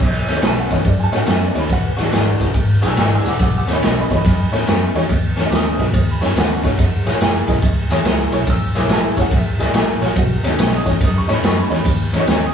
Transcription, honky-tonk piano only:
0.28 A4 C#5
0.35 D#4 F#4 A4 C#5
0.42 G#5
0.47 A5
0.60 F#5
0.71 D#4 F#4 A4 B4 C#5
0.89 D5
1.00 G#5 A5
1.12 D#4 F#4 A4 C#5
1.17 F#5
1.32 B4
1.46 D5
1.55 D#4 F#4 A4 C#5
1.59 B5
1.73 F#5
1.87 B4
1.98 G#4 B4 D5
2.04 D4 F#4 G#4 B4
2.16 B4
2.40 D4 F#4 G#4 B4
2.82 D4 F#4 G#4 B4 D#6
2.86 G#5 E6
3.00 G#5 E6
3.15 G#5 E6
3.24 D4 F#4 G#4 B4
3.28 F#5 D6
3.43 F#5 D6
3.58 F#5 D6
3.67 A4 C#5
3.72 D#4 F#4 A4 C#5 D#5 B5
3.87 D#5 B5
4.00 D#5 B5
4.10 D#4 F#4 A4 C#5
4.15 D#5 B5
4.52 D#4 F#4 A4 C#5
4.95 D#4 F#4 A4 C#5
5.38 A4 C#5
5.45 D#4 F#4 A4 D#5
5.51 D6
5.55 D#6
5.80 D#4 F#4 A4 B4
6.11 B5
6.22 D#4 F#4 A4 C#5
6.26 G#5
6.40 A4 F#5
6.64 D#4 F#4 A4 C#5
7.05 A#4 C#5
7.14 E4 G#4 A#4 C#5
7.48 E4 G#4 A#4 D#5
7.91 E4 G#4 A#4 C#5
8.33 E4 G#4 A#4 C#5
8.50 E6
8.74 A#4 C#5
8.79 E4 G#4 A#4 C#5 D6
8.93 A5
9.16 E4 G#4 A#4 C#5
9.21 F#5
9.37 E5
9.59 E4 G#4 A#4 D#5
9.65 D5
9.78 A4
10.01 E4 G#4 A#4 C#5
10.05 F#4
10.18 F#4
10.43 A4 C#5
10.49 D#4 F#4 A4 D#5
10.76 D#6
10.85 D#4 F#4 A4 C#5
11.05 D#6
11.18 C#6
11.28 D#4 F#4 A4 C#5
11.33 B5
11.47 C#6
11.61 B5
11.70 D#4 F#4 A4 C#5
12.13 A4 C#5
12.20 D#4 F#4 A4 C#5
12.46 D#6

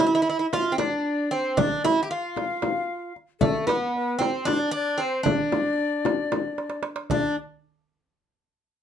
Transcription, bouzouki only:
0.06 E4
0.15 E4
0.22 E4
0.30 E4
0.39 E4
0.53 F4
0.72 C4
0.78 D4
1.31 C4
1.57 D4
1.85 E4
2.03 G4
2.11 F4
3.41 A3
3.67 B3
4.19 C4
4.45 D4
4.71 D4
4.98 C4
5.23 D4
7.11 D4

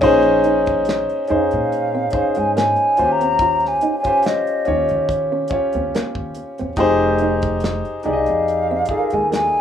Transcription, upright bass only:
0.03 A#1
1.30 F2
1.53 A#2
2.14 muted upright bass stroke
2.37 G#2
2.99 D#2
4.67 D#2
4.91 D#3
5.52 muted upright bass stroke
5.75 D#2
5.94 muted upright bass stroke
6.16 D#2
6.61 E2
6.78 F1
8.06 C2
8.29 F2
8.90 muted upright bass stroke
9.13 D#2

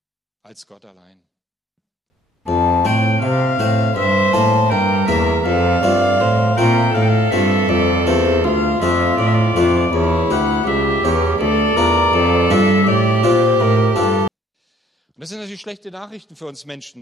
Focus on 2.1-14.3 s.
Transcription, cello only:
2.48 F2
2.85 A2
3.23 C3
3.60 A2
3.98 G2
4.34 A2
4.71 G2
5.09 E2
5.46 F2
5.83 G2
6.20 A2
6.59 A#2
6.95 A2
7.32 G2
7.70 F2
8.07 E2
8.44 D2
8.81 F2
9.18 A2
9.56 F2
9.93 E2
10.30 D2
10.67 C#2
11.04 E2
11.40 D2
11.77 E2
12.13 F2
12.50 G2
12.86 A2
13.24 A#2
13.60 A2
13.97 G2

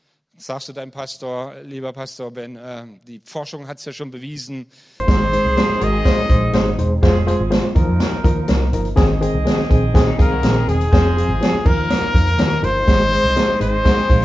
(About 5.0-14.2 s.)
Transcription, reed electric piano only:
5.08 G#3 D#4 C5
5.33 G#3 D#4 C5
5.57 G#3 D#4 C5
5.81 G#3 D#4 F#4
6.05 G#3 D#4 C5
6.29 G#3 D#4 C5
6.54 G#3 D#4 C5
6.79 G#3 D#4 C5
7.03 G#3 F4 C5
7.27 G#3 F4 C5
7.50 G#3 F4 C5
7.75 E3 D#4 A#4
7.81 F3
8.24 F3 D#4 A#4
8.48 F3 D#4 A#4
8.73 F3 D#4 A#4
8.96 D#3 C4 G#4
9.21 D#3 C4 G#4
9.46 D#3 C4 G#4
9.69 D#3 C4 G#4
9.94 D#3 C4 G#4
10.18 D#3 C4 G#4
10.43 D#3 C4 G#4
10.67 D#3 C4 G#4
10.93 F3 C4 G#4
11.17 F3 C4 G#4
11.41 F3 C4 G#4
11.65 F3 D#4 A#4
12.14 F3 D#4 A#4
12.39 F3 D#4 A#4
12.63 F3 D#4 A#4
12.87 G#3 D#4 C5
13.12 G#3 D#4 C5
13.36 G#3 D#4 C5
13.60 G#3 D#4 C5
13.85 G#3 D#4 C5
14.09 G#3 D#4 C5

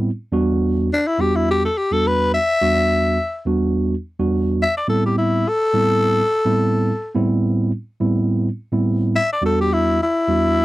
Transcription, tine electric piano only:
0.32 E2 G3 B3 D4 F#4
1.19 E2 G3 B3 D4 F#4
1.91 E2 G3 B3 D4 F#4
2.61 E2 G3 B3 D4 F#4
3.45 E2 G3 B3 D4 F#4
4.19 E2 G3 B3 D4 F#4
4.88 A2 G3 B3 C4 E4
5.74 A2 G3 B3 C4 E4
6.45 A2 G3 B3 C4 E4
7.15 A2 G3 B3 C4 E4
8.00 A2 G3 B3 C4 E4
8.72 A2 G3 B3 C4 E4
9.41 E2 G3 B3 D4 F#4
10.28 E2 G3 B3 D4 F#4

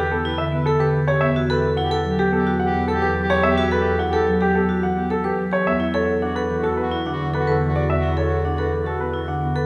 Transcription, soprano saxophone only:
Already playing: B4
0.22 B4
0.51 B4
0.79 B4
1.23 G4
1.51 G4
1.80 G4
2.08 G4
2.36 G4
2.65 G4
2.94 G4
3.22 G4
3.50 G4
3.80 G4
4.09 G4
4.37 G4
4.66 G4
4.95 G4
5.24 G4
5.66 F#4
5.95 F#4
6.24 F#4
6.53 F#4
6.81 F#4
7.10 F#4
7.39 F#4
7.67 F#4
7.96 F#4
8.24 F#4
8.52 F#4
8.82 F#4
9.11 F#4
9.40 F#4

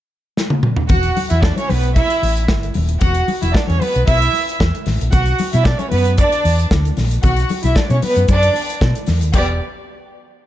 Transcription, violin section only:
0.89 F#4 F#5
1.30 E4 E5
1.43 D4 D5
1.58 C#4 C#5
1.70 B3 B4
1.96 E4 E5
3.00 F#4 F#5
3.41 E4 E5
3.54 D4 D5
3.68 C#4 C#5
3.81 B3 B4
4.07 E4 E5
5.12 F#4 F#5
5.53 E4 E5
5.65 D4 D5
5.79 C#4 C#5
5.90 B3 B4
6.18 D4 D5
7.22 F#4 F#5
7.63 E4 E5
7.75 D4 D5
7.91 C#4 C#5
8.04 B3 B4
8.29 D4 D5
9.34 B3 G4 D5

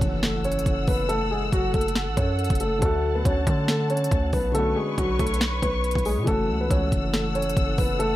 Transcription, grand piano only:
Already playing: C#4 C#5
0.23 A3 A4
0.45 C#4 C#5
0.88 B3 B4
1.09 A3 A4
1.31 G#3 G#4
1.53 F#3 F#4
1.74 A3 A4
2.17 C#4 C#5
2.60 A3 A4
2.82 A3 A4
3.15 B3 B4
3.25 C#4 C#5
3.69 A3 A4
3.90 C#4 C#5
4.33 B3 B4
4.54 A3 A4
4.76 G#3 G#4
4.98 F#3 F#4
5.19 A3 A4
5.62 B3 B4
6.06 G#3 G#4
6.27 A3 A4
6.60 B3 B4
6.70 C#4 C#5
7.13 A3 A4
7.35 C#4 C#5
7.78 B3 B4
7.99 A3 A4

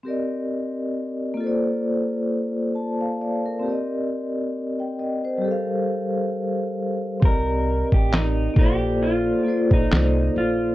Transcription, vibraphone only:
0.03 C4 G4 A#4
0.08 D5 D#5
1.34 A#3 F4
1.41 A4 C5
1.47 D5
2.75 A5
3.01 F5
3.21 D5
3.46 A#4
3.59 C4 G4
3.66 A#4 D5
3.72 D#5
4.80 G5
5.00 D#5
5.25 C5
5.38 G3 G4
5.44 A4 A#4
5.51 F5
7.20 C4 G4 A#4
7.25 D5 D#5
8.54 A#3 F4 A4
8.59 C5 D5
9.43 A#3 F4 A4
9.48 C5 D5

